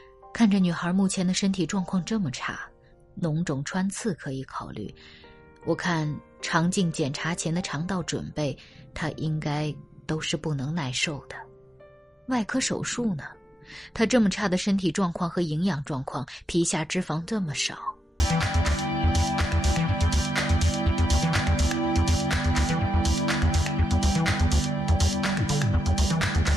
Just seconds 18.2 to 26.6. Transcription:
Already playing: ambient pad D3 G3 B3 E4, string section E4 D5 G5
18.30 acid bass E3, closed hi-hat
18.42 acid bass G2, clap
18.54 acid bass E2, closed hi-hat
18.66 acid bass D2, clap, open hi-hat
18.79 closed hi-hat
19.03 acid bass E2
19.15 acid bass E2, open hi-hat
19.27 closed hi-hat
19.39 acid bass E2, clap
19.52 acid bass E2, finger snap, closed hi-hat
19.64 acid bass D2, open hi-hat
19.76 acid bass E3, finger snap, closed hi-hat
19.88 acid bass G2
20.01 acid bass E2, closed hi-hat
20.13 acid bass D2, open hi-hat
20.25 closed hi-hat
20.37 clap
20.49 acid bass E2, closed hi-hat
20.61 acid bass E2, open hi-hat
20.74 closed hi-hat
20.86 acid bass E2
20.98 acid bass E2, closed hi-hat
21.10 acid bass D2, open hi-hat
21.22 acid bass E3, closed hi-hat
21.34 acid bass G2, clap
21.47 acid bass E2, finger snap, closed hi-hat
21.59 acid bass D2, open hi-hat
21.71 finger snap, closed hi-hat
21.96 acid bass E2, closed hi-hat
22.08 acid bass E2, open hi-hat
22.20 closed hi-hat
22.32 acid bass E2, clap
22.44 acid bass E2, closed hi-hat
22.56 acid bass D2, clap, open hi-hat
22.69 acid bass E3, closed hi-hat
22.81 acid bass G2
22.93 acid bass E2
23.05 acid bass D2, open hi-hat
23.18 closed hi-hat
23.29 clap
23.42 acid bass E2, finger snap, closed hi-hat
23.54 acid bass E2, open hi-hat
23.66 finger snap, closed hi-hat
23.78 acid bass E2
23.91 acid bass E2, closed hi-hat
24.03 acid bass D2, open hi-hat
24.15 acid bass E3, closed hi-hat
24.27 acid bass G2, clap
24.40 acid bass E2, closed hi-hat
24.52 acid bass D2, open hi-hat
24.64 closed hi-hat
24.88 acid bass E2, closed hi-hat
25.00 acid bass E2, open hi-hat
25.13 closed hi-hat
25.24 acid bass G3, clap
25.37 acid bass E2, finger snap, closed hi-hat
25.49 acid bass D3, open hi-hat
25.62 acid bass G2, finger snap, closed hi-hat
25.74 acid bass E2, ambient pad A3 G4
25.86 acid bass E2, closed hi-hat
25.98 acid bass D2, open hi-hat
26.10 acid bass E3, closed hi-hat
26.22 acid bass G2, clap
26.35 acid bass E2, closed hi-hat
26.46 acid bass D2, clap, open hi-hat

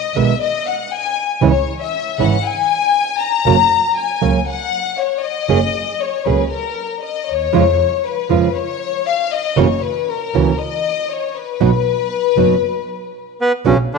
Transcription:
Already playing: violin section D#5
0.14 double bass B1, nylon-string guitar B2 D#3 G#3 B3, violin section E5
0.42 violin section D#5
0.67 violin section F#5
0.92 violin section G#5
1.41 double bass C#2, nylon-string guitar C#3 E3 G#3 C#4 E4, violin section C#5
1.82 violin section E5
2.18 double bass G#1, nylon-string guitar C#3 E3 G#3 C#4 E4, violin section F#5
2.46 violin section G#5
3.21 violin section A#5
3.45 double bass F#1, nylon-string guitar C#3 F#3 A#3 C#4 F#4
3.96 violin section G#5
4.21 double bass C#2, nylon-string guitar C#3 F#3 A#3 C#4 F#4
4.49 violin section F#5
4.98 violin section C#5
5.23 violin section D#5
5.49 double bass F#1, nylon-string guitar F#3 A#3 C#4 G#4
6.00 violin section C#5
6.26 double bass C#2, nylon-string guitar F#3 A#3 C#4 G#4, violin section B4
6.51 violin section A#4
7.03 violin section D#5
7.28 double bass D#2, violin section C#5
7.53 double bass F2, nylon-string guitar C#3 F3 G#3 C#4 F4
8.05 violin section B4
8.29 double bass F2, nylon-string guitar C#3 F3 G#3 C#4 F4
8.56 violin section C#5
9.06 violin section F5
9.32 violin section D#5
9.56 double bass F#1, nylon-string guitar C#3 E3 A#3 C#4 F#4, violin section C#5
9.84 violin section B4
10.10 violin section A#4
10.34 double bass C#2, nylon-string guitar C#3 E3 A#3 C#4 F#4
10.60 violin section D#5
11.11 violin section C#5
11.36 violin section B4
11.60 double bass B1, nylon-string guitar B2 F#3 B3 D#4 F#4
12.36 double bass F#1, nylon-string guitar B2 F#3 B3 D#4 F#4
13.41 bandoneon B3 B4
13.65 double bass B1, nylon-string guitar B2 F#3 B3 D4 F#4, bandoneon C#3 C#4
13.94 bandoneon D3 D4

